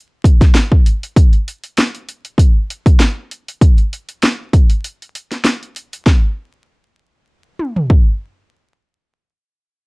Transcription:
0, 0, Header, 1, 2, 480
1, 0, Start_track
1, 0, Tempo, 612245
1, 913, Time_signature, 4, 2, 24, 8
1, 7735, End_track
2, 0, Start_track
2, 0, Title_t, "Drums"
2, 190, Note_on_c, 9, 36, 97
2, 199, Note_on_c, 9, 42, 82
2, 269, Note_off_c, 9, 36, 0
2, 277, Note_off_c, 9, 42, 0
2, 322, Note_on_c, 9, 36, 94
2, 327, Note_on_c, 9, 38, 33
2, 327, Note_on_c, 9, 42, 57
2, 400, Note_off_c, 9, 36, 0
2, 405, Note_off_c, 9, 38, 0
2, 405, Note_off_c, 9, 42, 0
2, 429, Note_on_c, 9, 38, 99
2, 436, Note_on_c, 9, 42, 92
2, 507, Note_off_c, 9, 38, 0
2, 514, Note_off_c, 9, 42, 0
2, 562, Note_on_c, 9, 36, 90
2, 640, Note_off_c, 9, 36, 0
2, 676, Note_on_c, 9, 42, 72
2, 754, Note_off_c, 9, 42, 0
2, 810, Note_on_c, 9, 42, 64
2, 888, Note_off_c, 9, 42, 0
2, 912, Note_on_c, 9, 36, 113
2, 916, Note_on_c, 9, 42, 94
2, 991, Note_off_c, 9, 36, 0
2, 994, Note_off_c, 9, 42, 0
2, 1042, Note_on_c, 9, 42, 36
2, 1120, Note_off_c, 9, 42, 0
2, 1159, Note_on_c, 9, 42, 78
2, 1238, Note_off_c, 9, 42, 0
2, 1282, Note_on_c, 9, 42, 58
2, 1360, Note_off_c, 9, 42, 0
2, 1388, Note_on_c, 9, 42, 89
2, 1398, Note_on_c, 9, 38, 121
2, 1466, Note_off_c, 9, 42, 0
2, 1476, Note_off_c, 9, 38, 0
2, 1526, Note_on_c, 9, 42, 36
2, 1604, Note_off_c, 9, 42, 0
2, 1635, Note_on_c, 9, 42, 70
2, 1714, Note_off_c, 9, 42, 0
2, 1762, Note_on_c, 9, 42, 53
2, 1841, Note_off_c, 9, 42, 0
2, 1866, Note_on_c, 9, 36, 90
2, 1877, Note_on_c, 9, 42, 95
2, 1944, Note_off_c, 9, 36, 0
2, 1956, Note_off_c, 9, 42, 0
2, 2119, Note_on_c, 9, 42, 81
2, 2198, Note_off_c, 9, 42, 0
2, 2242, Note_on_c, 9, 36, 92
2, 2248, Note_on_c, 9, 42, 53
2, 2320, Note_off_c, 9, 36, 0
2, 2326, Note_off_c, 9, 42, 0
2, 2350, Note_on_c, 9, 38, 102
2, 2357, Note_on_c, 9, 42, 94
2, 2428, Note_off_c, 9, 38, 0
2, 2436, Note_off_c, 9, 42, 0
2, 2597, Note_on_c, 9, 42, 72
2, 2676, Note_off_c, 9, 42, 0
2, 2731, Note_on_c, 9, 42, 64
2, 2810, Note_off_c, 9, 42, 0
2, 2833, Note_on_c, 9, 36, 120
2, 2837, Note_on_c, 9, 42, 95
2, 2911, Note_off_c, 9, 36, 0
2, 2916, Note_off_c, 9, 42, 0
2, 2964, Note_on_c, 9, 42, 35
2, 3042, Note_off_c, 9, 42, 0
2, 3081, Note_on_c, 9, 42, 75
2, 3159, Note_off_c, 9, 42, 0
2, 3204, Note_on_c, 9, 42, 56
2, 3282, Note_off_c, 9, 42, 0
2, 3309, Note_on_c, 9, 42, 86
2, 3319, Note_on_c, 9, 38, 118
2, 3388, Note_off_c, 9, 42, 0
2, 3397, Note_off_c, 9, 38, 0
2, 3554, Note_on_c, 9, 36, 88
2, 3556, Note_on_c, 9, 42, 69
2, 3633, Note_off_c, 9, 36, 0
2, 3635, Note_off_c, 9, 42, 0
2, 3682, Note_on_c, 9, 42, 52
2, 3761, Note_off_c, 9, 42, 0
2, 3797, Note_on_c, 9, 42, 90
2, 3876, Note_off_c, 9, 42, 0
2, 3937, Note_on_c, 9, 42, 35
2, 4015, Note_off_c, 9, 42, 0
2, 4039, Note_on_c, 9, 42, 83
2, 4117, Note_off_c, 9, 42, 0
2, 4167, Note_on_c, 9, 38, 33
2, 4167, Note_on_c, 9, 42, 55
2, 4246, Note_off_c, 9, 38, 0
2, 4246, Note_off_c, 9, 42, 0
2, 4269, Note_on_c, 9, 38, 98
2, 4276, Note_on_c, 9, 42, 89
2, 4347, Note_off_c, 9, 38, 0
2, 4355, Note_off_c, 9, 42, 0
2, 4412, Note_on_c, 9, 42, 35
2, 4490, Note_off_c, 9, 42, 0
2, 4517, Note_on_c, 9, 42, 72
2, 4595, Note_off_c, 9, 42, 0
2, 4650, Note_on_c, 9, 42, 62
2, 4729, Note_off_c, 9, 42, 0
2, 4753, Note_on_c, 9, 36, 100
2, 4756, Note_on_c, 9, 38, 86
2, 4831, Note_off_c, 9, 36, 0
2, 4835, Note_off_c, 9, 38, 0
2, 5953, Note_on_c, 9, 47, 59
2, 6032, Note_off_c, 9, 47, 0
2, 6086, Note_on_c, 9, 43, 71
2, 6165, Note_off_c, 9, 43, 0
2, 6193, Note_on_c, 9, 36, 82
2, 6272, Note_off_c, 9, 36, 0
2, 7735, End_track
0, 0, End_of_file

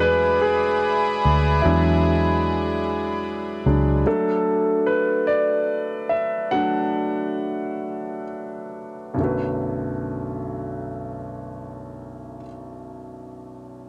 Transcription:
0, 0, Header, 1, 4, 480
1, 0, Start_track
1, 0, Key_signature, 2, "minor"
1, 0, Tempo, 802139
1, 992, Time_signature, 6, 3, 24, 8
1, 2913, Tempo, 835655
1, 4353, Tempo, 904977
1, 5313, Tempo, 941915
1, 7710, End_track
2, 0, Start_track
2, 0, Title_t, "String section"
2, 0, Program_c, 0, 48
2, 0, Note_on_c, 0, 68, 65
2, 0, Note_on_c, 0, 74, 60
2, 0, Note_on_c, 0, 76, 61
2, 0, Note_on_c, 0, 83, 77
2, 2400, Note_off_c, 0, 74, 0
2, 2401, Note_off_c, 0, 76, 0
2, 2401, Note_off_c, 0, 83, 0
2, 2402, Note_off_c, 0, 68, 0
2, 7710, End_track
3, 0, Start_track
3, 0, Title_t, "Grand piano"
3, 0, Program_c, 1, 0
3, 0, Control_c, 1, 64, 127
3, 0, Note_on_c, 1, 54, 45
3, 0, Note_on_c, 1, 56, 39
3, 0, Note_on_c, 1, 62, 50
3, 0, Note_on_c, 1, 68, 86
3, 2, Note_on_c, 1, 71, 86
3, 239, Note_off_c, 1, 71, 0
3, 248, Note_off_c, 1, 68, 0
3, 248, Note_on_c, 1, 68, 73
3, 969, Note_on_c, 1, 64, 64
3, 980, Note_off_c, 1, 54, 0
3, 980, Note_on_c, 1, 54, 45
3, 985, Note_off_c, 1, 56, 0
3, 985, Note_on_c, 1, 56, 42
3, 988, Note_off_c, 1, 62, 0
3, 988, Note_on_c, 1, 62, 48
3, 1002, Note_off_c, 1, 68, 0
3, 1676, Note_off_c, 1, 64, 0
3, 2180, Note_off_c, 1, 54, 0
3, 2182, Note_off_c, 1, 56, 0
3, 2184, Note_off_c, 1, 62, 0
3, 2189, Note_on_c, 1, 54, 37
3, 2191, Note_on_c, 1, 56, 33
3, 2193, Note_on_c, 1, 62, 43
3, 2406, Note_off_c, 1, 54, 0
3, 2407, Note_off_c, 1, 56, 0
3, 2408, Note_off_c, 1, 62, 0
3, 2429, Note_on_c, 1, 54, 46
3, 2433, Note_on_c, 1, 57, 41
3, 2436, Note_on_c, 1, 69, 60
3, 2437, Control_c, 1, 64, 0
3, 2438, Note_on_c, 1, 62, 45
3, 2551, Control_c, 1, 64, 127
3, 2910, Note_on_c, 1, 71, 67
3, 2929, Note_off_c, 1, 69, 0
3, 3123, Note_off_c, 1, 54, 0
3, 3125, Note_off_c, 1, 57, 0
3, 3127, Note_off_c, 1, 62, 0
3, 3144, Note_on_c, 1, 74, 68
3, 3152, Note_off_c, 1, 71, 0
3, 3617, Note_on_c, 1, 76, 62
3, 3633, Note_off_c, 1, 74, 0
3, 3858, Note_on_c, 1, 78, 71
3, 3860, Note_on_c, 1, 54, 36
3, 3865, Note_on_c, 1, 57, 37
3, 3867, Note_off_c, 1, 76, 0
3, 3869, Note_on_c, 1, 62, 45
3, 4800, Note_off_c, 1, 78, 0
3, 5288, Note_on_c, 1, 35, 38
3, 5291, Note_off_c, 1, 54, 0
3, 5293, Note_off_c, 1, 57, 0
3, 5295, Note_off_c, 1, 62, 0
3, 5300, Note_on_c, 1, 42, 36
3, 5311, Note_on_c, 1, 50, 31
3, 5320, Control_c, 1, 64, 0
3, 5323, Note_on_c, 1, 57, 35
3, 5331, Note_on_c, 1, 66, 32
3, 5342, Note_on_c, 1, 71, 41
3, 5400, Control_c, 1, 64, 127
3, 6935, Note_off_c, 1, 35, 0
3, 6947, Note_off_c, 1, 42, 0
3, 6957, Note_off_c, 1, 50, 0
3, 6969, Note_off_c, 1, 57, 0
3, 6977, Note_off_c, 1, 66, 0
3, 6988, Note_off_c, 1, 71, 0
3, 7710, End_track
4, 0, Start_track
4, 0, Title_t, "Fingered electric bass"
4, 0, Program_c, 2, 33
4, 0, Note_on_c, 2, 40, 74
4, 729, Note_off_c, 2, 40, 0
4, 749, Note_on_c, 2, 38, 63
4, 976, Note_off_c, 2, 38, 0
4, 991, Note_on_c, 2, 40, 85
4, 2166, Note_off_c, 2, 40, 0
4, 2191, Note_on_c, 2, 37, 63
4, 2416, Note_off_c, 2, 37, 0
4, 7710, End_track
0, 0, End_of_file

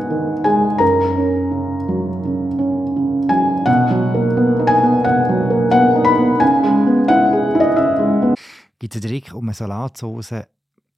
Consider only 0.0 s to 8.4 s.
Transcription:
0, 0, Header, 1, 2, 480
1, 0, Start_track
1, 0, Key_signature, 5, "major"
1, 0, Tempo, 714286
1, 546, Time_signature, 4, 2, 24, 8
1, 2470, Tempo, 681818
1, 5762, End_track
2, 0, Start_track
2, 0, Title_t, "Felt piano"
2, 0, Program_c, 0, 0
2, 0, Control_c, 0, 64, 127
2, 0, Note_on_c, 0, 44, 62
2, 0, Note_on_c, 0, 51, 42
2, 0, Note_on_c, 0, 56, 42
2, 0, Note_on_c, 0, 59, 43
2, 0, Note_on_c, 0, 66, 55
2, 0, Note_on_c, 0, 68, 59
2, 0, Note_on_c, 0, 78, 71
2, 0, Note_on_c, 0, 80, 77
2, 69, Note_off_c, 0, 51, 0
2, 69, Note_on_c, 0, 51, 42
2, 207, Note_off_c, 0, 59, 0
2, 275, Note_off_c, 0, 66, 0
2, 298, Note_off_c, 0, 80, 0
2, 298, Note_on_c, 0, 80, 66
2, 299, Note_off_c, 0, 78, 0
2, 303, Note_off_c, 0, 68, 0
2, 303, Note_on_c, 0, 68, 52
2, 304, Note_off_c, 0, 56, 0
2, 304, Note_on_c, 0, 56, 38
2, 449, Note_off_c, 0, 51, 0
2, 527, Note_off_c, 0, 68, 0
2, 527, Note_on_c, 0, 82, 71
2, 538, Note_on_c, 0, 70, 53
2, 539, Note_on_c, 0, 42, 52
2, 542, Note_off_c, 0, 80, 0
2, 545, Note_off_c, 0, 56, 0
2, 560, Control_c, 0, 64, 0
2, 565, Note_off_c, 0, 44, 0
2, 660, Control_c, 0, 64, 127
2, 789, Note_on_c, 0, 61, 36
2, 1018, Note_on_c, 0, 49, 37
2, 1175, Note_off_c, 0, 61, 0
2, 1266, Note_on_c, 0, 54, 39
2, 1408, Note_off_c, 0, 49, 0
2, 1480, Note_off_c, 0, 42, 0
2, 1512, Note_on_c, 0, 49, 35
2, 1651, Note_off_c, 0, 54, 0
2, 1738, Note_on_c, 0, 61, 40
2, 1895, Note_off_c, 0, 49, 0
2, 1991, Note_on_c, 0, 49, 41
2, 2129, Note_off_c, 0, 61, 0
2, 2201, Note_off_c, 0, 70, 0
2, 2212, Note_on_c, 0, 80, 72
2, 2220, Note_on_c, 0, 54, 34
2, 2222, Note_off_c, 0, 82, 0
2, 2376, Note_off_c, 0, 49, 0
2, 2457, Note_on_c, 0, 78, 84
2, 2459, Note_off_c, 0, 80, 0
2, 2462, Note_off_c, 0, 54, 0
2, 2465, Note_on_c, 0, 47, 65
2, 2483, Control_c, 0, 64, 0
2, 2593, Control_c, 0, 64, 127
2, 2629, Note_on_c, 0, 54, 51
2, 2800, Note_on_c, 0, 58, 46
2, 2890, Note_off_c, 0, 54, 0
2, 2959, Note_on_c, 0, 59, 51
2, 3057, Note_off_c, 0, 58, 0
2, 3117, Note_on_c, 0, 63, 50
2, 3172, Note_on_c, 0, 80, 88
2, 3193, Note_off_c, 0, 78, 0
2, 3217, Note_off_c, 0, 59, 0
2, 3284, Note_on_c, 0, 59, 51
2, 3375, Note_off_c, 0, 63, 0
2, 3410, Note_off_c, 0, 47, 0
2, 3426, Note_off_c, 0, 80, 0
2, 3434, Note_on_c, 0, 78, 80
2, 3447, Note_on_c, 0, 47, 46
2, 3538, Note_off_c, 0, 59, 0
2, 3607, Note_on_c, 0, 54, 48
2, 3756, Note_on_c, 0, 58, 53
2, 3860, Note_off_c, 0, 54, 0
2, 3895, Note_off_c, 0, 78, 0
2, 3905, Note_on_c, 0, 78, 94
2, 3917, Note_on_c, 0, 59, 57
2, 4014, Note_off_c, 0, 58, 0
2, 4075, Note_on_c, 0, 63, 49
2, 4139, Note_on_c, 0, 83, 84
2, 4152, Note_off_c, 0, 78, 0
2, 4174, Note_off_c, 0, 59, 0
2, 4241, Note_on_c, 0, 59, 46
2, 4333, Note_off_c, 0, 63, 0
2, 4375, Note_off_c, 0, 47, 0
2, 4388, Note_on_c, 0, 80, 91
2, 4389, Note_off_c, 0, 83, 0
2, 4400, Note_off_c, 0, 59, 0
2, 4400, Note_on_c, 0, 49, 65
2, 4411, Control_c, 0, 64, 0
2, 4537, Control_c, 0, 64, 127
2, 4552, Note_on_c, 0, 56, 49
2, 4717, Note_on_c, 0, 59, 47
2, 4808, Note_off_c, 0, 56, 0
2, 4869, Note_off_c, 0, 80, 0
2, 4869, Note_on_c, 0, 78, 91
2, 4879, Note_on_c, 0, 64, 52
2, 4970, Note_off_c, 0, 59, 0
2, 5042, Note_on_c, 0, 68, 56
2, 5131, Note_off_c, 0, 64, 0
2, 5197, Note_on_c, 0, 64, 54
2, 5230, Note_off_c, 0, 78, 0
2, 5234, Note_on_c, 0, 75, 80
2, 5293, Note_off_c, 0, 68, 0
2, 5325, Note_off_c, 0, 49, 0
2, 5348, Note_on_c, 0, 76, 71
2, 5353, Note_off_c, 0, 75, 0
2, 5355, Note_on_c, 0, 49, 49
2, 5450, Note_off_c, 0, 64, 0
2, 5507, Note_on_c, 0, 56, 47
2, 5670, Note_on_c, 0, 59, 53
2, 5762, Note_off_c, 0, 49, 0
2, 5762, Note_off_c, 0, 56, 0
2, 5762, Note_off_c, 0, 59, 0
2, 5762, Note_off_c, 0, 76, 0
2, 5762, End_track
0, 0, End_of_file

